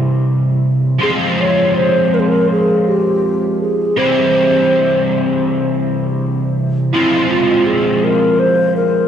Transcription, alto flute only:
0, 0, Header, 1, 2, 480
1, 0, Start_track
1, 0, Key_signature, -4, "minor"
1, 0, Tempo, 739827
1, 658, Time_signature, 4, 2, 24, 8
1, 5890, End_track
2, 0, Start_track
2, 0, Title_t, "Alto flute"
2, 0, Program_c, 0, 73
2, 666, Note_on_c, 0, 68, 87
2, 720, Note_off_c, 0, 68, 0
2, 910, Note_on_c, 0, 73, 76
2, 1128, Note_off_c, 0, 73, 0
2, 1147, Note_on_c, 0, 72, 93
2, 1389, Note_on_c, 0, 70, 81
2, 1399, Note_off_c, 0, 72, 0
2, 1426, Note_on_c, 0, 68, 62
2, 1436, Note_off_c, 0, 70, 0
2, 1480, Note_on_c, 0, 70, 92
2, 1490, Note_off_c, 0, 68, 0
2, 1624, Note_off_c, 0, 70, 0
2, 1633, Note_on_c, 0, 68, 88
2, 1867, Note_on_c, 0, 67, 82
2, 1876, Note_off_c, 0, 68, 0
2, 2339, Note_off_c, 0, 67, 0
2, 2343, Note_on_c, 0, 68, 68
2, 2583, Note_on_c, 0, 72, 88
2, 2593, Note_off_c, 0, 68, 0
2, 3540, Note_off_c, 0, 72, 0
2, 4493, Note_on_c, 0, 64, 86
2, 4718, Note_off_c, 0, 64, 0
2, 4737, Note_on_c, 0, 65, 68
2, 4971, Note_on_c, 0, 68, 74
2, 4981, Note_off_c, 0, 65, 0
2, 5217, Note_on_c, 0, 70, 88
2, 5227, Note_off_c, 0, 68, 0
2, 5445, Note_on_c, 0, 72, 101
2, 5455, Note_off_c, 0, 70, 0
2, 5682, Note_off_c, 0, 72, 0
2, 5686, Note_on_c, 0, 70, 89
2, 5890, Note_off_c, 0, 70, 0
2, 5890, End_track
0, 0, End_of_file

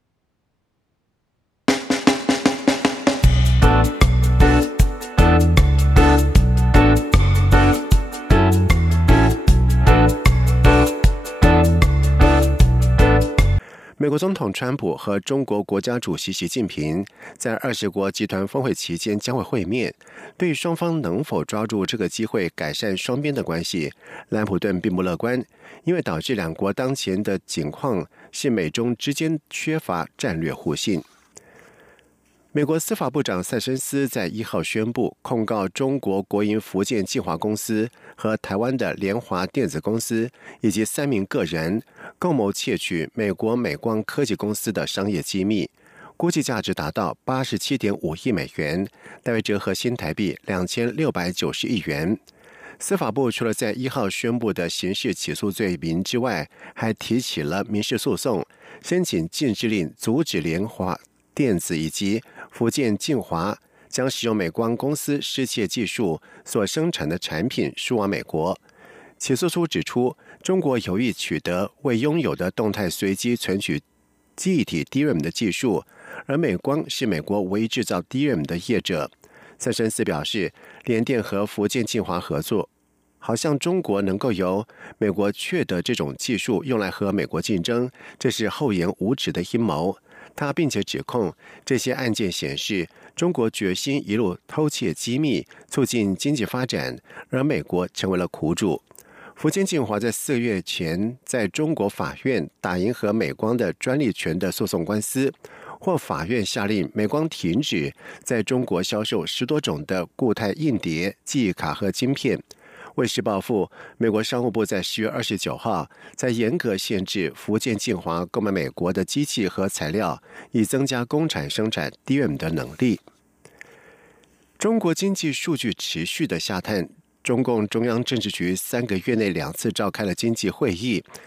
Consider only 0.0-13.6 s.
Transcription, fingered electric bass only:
0, 0, Header, 1, 2, 480
1, 0, Start_track
1, 0, Key_signature, 2, "minor"
1, 0, Tempo, 780234
1, 76, Time_signature, 4, 2, 24, 8
1, 8357, End_track
2, 0, Start_track
2, 0, Title_t, "Fingered electric bass"
2, 0, Program_c, 0, 33
2, 1996, Note_on_c, 0, 35, 94
2, 2210, Note_off_c, 0, 35, 0
2, 2236, Note_on_c, 0, 33, 89
2, 2356, Note_off_c, 0, 33, 0
2, 2474, Note_on_c, 0, 35, 91
2, 2810, Note_off_c, 0, 35, 0
2, 3195, Note_on_c, 0, 40, 102
2, 3409, Note_off_c, 0, 40, 0
2, 3434, Note_on_c, 0, 37, 92
2, 3864, Note_off_c, 0, 37, 0
2, 3913, Note_on_c, 0, 35, 101
2, 4128, Note_off_c, 0, 35, 0
2, 4154, Note_on_c, 0, 33, 93
2, 4274, Note_off_c, 0, 33, 0
2, 4393, Note_on_c, 0, 30, 92
2, 4729, Note_off_c, 0, 30, 0
2, 5115, Note_on_c, 0, 42, 95
2, 5329, Note_off_c, 0, 42, 0
2, 5354, Note_on_c, 0, 40, 90
2, 5569, Note_off_c, 0, 40, 0
2, 5595, Note_on_c, 0, 33, 92
2, 5715, Note_off_c, 0, 33, 0
2, 5835, Note_on_c, 0, 35, 104
2, 6049, Note_off_c, 0, 35, 0
2, 6078, Note_on_c, 0, 33, 94
2, 6197, Note_off_c, 0, 33, 0
2, 6317, Note_on_c, 0, 35, 92
2, 6652, Note_off_c, 0, 35, 0
2, 7034, Note_on_c, 0, 40, 100
2, 7249, Note_off_c, 0, 40, 0
2, 7276, Note_on_c, 0, 37, 94
2, 7706, Note_off_c, 0, 37, 0
2, 7757, Note_on_c, 0, 35, 99
2, 7971, Note_off_c, 0, 35, 0
2, 7997, Note_on_c, 0, 33, 88
2, 8117, Note_off_c, 0, 33, 0
2, 8238, Note_on_c, 0, 30, 89
2, 8357, Note_off_c, 0, 30, 0
2, 8357, End_track
0, 0, End_of_file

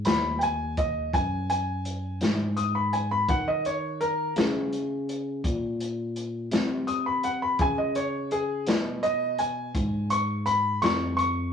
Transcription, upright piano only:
0, 0, Header, 1, 2, 480
1, 0, Start_track
1, 0, Tempo, 717703
1, 2200, Time_signature, 12, 3, 24, 8
1, 7709, End_track
2, 0, Start_track
2, 0, Title_t, "Upright piano"
2, 0, Program_c, 0, 0
2, 36, Note_on_c, 0, 83, 82
2, 260, Note_on_c, 0, 79, 56
2, 271, Note_off_c, 0, 83, 0
2, 286, Note_on_c, 0, 80, 80
2, 287, Note_off_c, 0, 79, 0
2, 516, Note_off_c, 0, 80, 0
2, 521, Note_on_c, 0, 75, 72
2, 753, Note_off_c, 0, 75, 0
2, 762, Note_on_c, 0, 80, 77
2, 991, Note_off_c, 0, 80, 0
2, 1002, Note_on_c, 0, 80, 76
2, 1467, Note_off_c, 0, 80, 0
2, 1716, Note_on_c, 0, 87, 67
2, 1830, Note_off_c, 0, 87, 0
2, 1839, Note_on_c, 0, 83, 73
2, 1951, Note_off_c, 0, 83, 0
2, 1960, Note_on_c, 0, 80, 65
2, 2072, Note_off_c, 0, 80, 0
2, 2082, Note_on_c, 0, 83, 82
2, 2193, Note_off_c, 0, 83, 0
2, 2203, Note_on_c, 0, 78, 79
2, 2314, Note_off_c, 0, 78, 0
2, 2326, Note_on_c, 0, 75, 77
2, 2435, Note_off_c, 0, 75, 0
2, 2448, Note_on_c, 0, 73, 71
2, 2677, Note_off_c, 0, 73, 0
2, 2679, Note_on_c, 0, 70, 84
2, 2912, Note_off_c, 0, 70, 0
2, 4596, Note_on_c, 0, 87, 68
2, 4709, Note_off_c, 0, 87, 0
2, 4723, Note_on_c, 0, 83, 74
2, 4833, Note_off_c, 0, 83, 0
2, 4842, Note_on_c, 0, 78, 73
2, 4952, Note_off_c, 0, 78, 0
2, 4964, Note_on_c, 0, 83, 78
2, 5074, Note_off_c, 0, 83, 0
2, 5092, Note_on_c, 0, 80, 84
2, 5198, Note_off_c, 0, 80, 0
2, 5204, Note_on_c, 0, 75, 67
2, 5313, Note_off_c, 0, 75, 0
2, 5322, Note_on_c, 0, 73, 72
2, 5554, Note_off_c, 0, 73, 0
2, 5563, Note_on_c, 0, 68, 86
2, 5794, Note_off_c, 0, 68, 0
2, 6038, Note_on_c, 0, 75, 92
2, 6271, Note_off_c, 0, 75, 0
2, 6279, Note_on_c, 0, 80, 73
2, 6744, Note_off_c, 0, 80, 0
2, 6758, Note_on_c, 0, 85, 77
2, 6991, Note_off_c, 0, 85, 0
2, 6994, Note_on_c, 0, 83, 92
2, 7229, Note_off_c, 0, 83, 0
2, 7236, Note_on_c, 0, 85, 85
2, 7458, Note_off_c, 0, 85, 0
2, 7468, Note_on_c, 0, 85, 81
2, 7709, Note_off_c, 0, 85, 0
2, 7709, End_track
0, 0, End_of_file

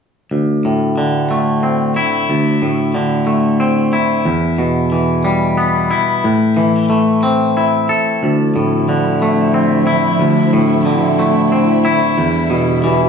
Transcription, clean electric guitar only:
0, 0, Header, 1, 2, 480
1, 0, Start_track
1, 0, Tempo, 659341
1, 222, Time_signature, 6, 3, 24, 8
1, 9525, End_track
2, 0, Start_track
2, 0, Title_t, "Clean electric guitar"
2, 0, Program_c, 0, 27
2, 228, Note_on_c, 0, 38, 35
2, 474, Note_on_c, 0, 45, 33
2, 710, Note_on_c, 0, 50, 31
2, 952, Note_on_c, 0, 57, 31
2, 1188, Note_on_c, 0, 60, 31
2, 1427, Note_off_c, 0, 38, 0
2, 1429, Note_on_c, 0, 64, 34
2, 1670, Note_off_c, 0, 45, 0
2, 1672, Note_on_c, 0, 38, 36
2, 1909, Note_off_c, 0, 50, 0
2, 1909, Note_on_c, 0, 45, 31
2, 2144, Note_on_c, 0, 50, 33
2, 2149, Note_off_c, 0, 57, 0
2, 2379, Note_on_c, 0, 57, 35
2, 2387, Note_off_c, 0, 60, 0
2, 2620, Note_on_c, 0, 60, 38
2, 2858, Note_off_c, 0, 64, 0
2, 2860, Note_on_c, 0, 64, 37
2, 2870, Note_off_c, 0, 38, 0
2, 3097, Note_on_c, 0, 40, 40
2, 3103, Note_off_c, 0, 57, 0
2, 3103, Note_off_c, 0, 60, 0
2, 3106, Note_off_c, 0, 50, 0
2, 3108, Note_off_c, 0, 45, 0
2, 3338, Note_on_c, 0, 47, 32
2, 3583, Note_on_c, 0, 52, 33
2, 3819, Note_on_c, 0, 55, 37
2, 4058, Note_on_c, 0, 59, 39
2, 4297, Note_off_c, 0, 64, 0
2, 4300, Note_on_c, 0, 64, 35
2, 4302, Note_off_c, 0, 40, 0
2, 4543, Note_off_c, 0, 47, 0
2, 4543, Note_off_c, 0, 55, 0
2, 4543, Note_off_c, 0, 59, 0
2, 4545, Note_on_c, 0, 45, 34
2, 4782, Note_off_c, 0, 52, 0
2, 4782, Note_on_c, 0, 52, 35
2, 5021, Note_on_c, 0, 57, 32
2, 5263, Note_on_c, 0, 60, 38
2, 5511, Note_off_c, 0, 64, 0
2, 5511, Note_on_c, 0, 64, 37
2, 5746, Note_off_c, 0, 45, 0
2, 5746, Note_on_c, 0, 69, 35
2, 5990, Note_on_c, 0, 38, 36
2, 6012, Note_off_c, 0, 52, 0
2, 6012, Note_off_c, 0, 60, 0
2, 6012, Note_off_c, 0, 64, 0
2, 6229, Note_on_c, 0, 45, 34
2, 6467, Note_off_c, 0, 57, 0
2, 6470, Note_on_c, 0, 50, 34
2, 6713, Note_on_c, 0, 57, 36
2, 6947, Note_on_c, 0, 60, 32
2, 7181, Note_off_c, 0, 69, 0
2, 7184, Note_on_c, 0, 64, 38
2, 7187, Note_off_c, 0, 38, 0
2, 7422, Note_on_c, 0, 38, 35
2, 7427, Note_off_c, 0, 45, 0
2, 7667, Note_off_c, 0, 50, 0
2, 7667, Note_on_c, 0, 45, 35
2, 7901, Note_on_c, 0, 50, 35
2, 7908, Note_off_c, 0, 57, 0
2, 8145, Note_off_c, 0, 60, 0
2, 8148, Note_on_c, 0, 57, 37
2, 8387, Note_on_c, 0, 60, 37
2, 8622, Note_off_c, 0, 38, 0
2, 8622, Note_off_c, 0, 64, 0
2, 8625, Note_on_c, 0, 64, 43
2, 8861, Note_off_c, 0, 50, 0
2, 8864, Note_off_c, 0, 45, 0
2, 8864, Note_on_c, 0, 40, 42
2, 8865, Note_off_c, 0, 57, 0
2, 8865, Note_off_c, 0, 60, 0
2, 9102, Note_on_c, 0, 47, 34
2, 9347, Note_on_c, 0, 52, 35
2, 9525, Note_off_c, 0, 40, 0
2, 9525, Note_off_c, 0, 47, 0
2, 9525, Note_off_c, 0, 52, 0
2, 9525, Note_off_c, 0, 64, 0
2, 9525, End_track
0, 0, End_of_file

